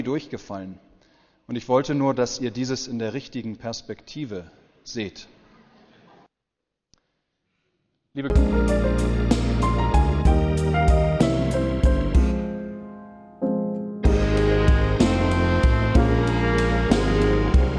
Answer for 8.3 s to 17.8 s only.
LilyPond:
<<
  \new Staff \with { instrumentName = "Grand piano" } { \time 6/8 \key aes \major \tempo 4. = 63 aes'16 bes'16 d''16 c''8 r8. c'''16 bes''16 aes''8 | g''8. f''16 ees''8 e''8 c''8 c''8~ | c''2 r4 | <bes c' ees' g' aes'>4. <a c' ees' f' a'>4. |
<bes des' f' aes' bes'>4. <c' f' ges' aes' bes'>4. | }
  \new Staff \with { instrumentName = "Grand piano" } { \clef bass \time 6/8 \key aes \major <aes c' d'>8 r2 r8 | <g bes ees'>4. <e bes des'>8 r4 | <f aes c'>2 <f aes c'>8 r8 | aes,4. r4. |
bes,4. aes,4. | }
  \new Staff \with { instrumentName = "Tonewheel organ" } { \time 6/8 \key aes \major <aes d' f' bes'>2. | <g bes ees' a' bes'>4. <bes des' e' ces'' c''>4. | r2. | <aes c' ees' bes' g''>4. <a c' ees' f' c''>4. |
<aes bes des' f' bes'>4. <ges bes c' aes' f''>4. | }
  \new Staff \with { instrumentName = "Horn section" } { \clef bass \time 6/8 \key aes \major << { r2. | r2. | r2. | aes4. c'4. |
bes4. aes4 r8 | } \\ { r2. | r2. | r2. | <c ees>4. <ees a>4. |
<des f>4. <c ees>4. | } >> }
  \new Staff \with { instrumentName = "Analog synth bass" } { \clef bass \time 6/8 \key aes \major bes,,2~ bes,,8 d,8 | ees,4. c,4 g,,8 | r2. | aes,,4. f,,4 a,,8 |
bes,,4. aes,,4 c,8 | }
  \new DrumStaff \with { instrumentName = "Drums" } \drummode { \time 6/8 <hh bd>8 hh8 hh8 <hh sn>8 hh8 <hh bd>8 | <hh bd>8 hh8 <hh bd>8 <hh sn>8 hh8 <hh bd>8 | <cymc bd>4. r4. | <cymc bd>8 cymr8 <bd cymr>8 <cymr sn>8 cymr8 <bd cymr>8 |
<bd cymr>8 cymr8 cymr8 <cymr sn>8 cymr8 <bd cymr>8 | }
>>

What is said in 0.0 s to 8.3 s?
durchgefallen und ich wollte nur, dass ihr dieses in der richtigen Perspektive seht. Liebe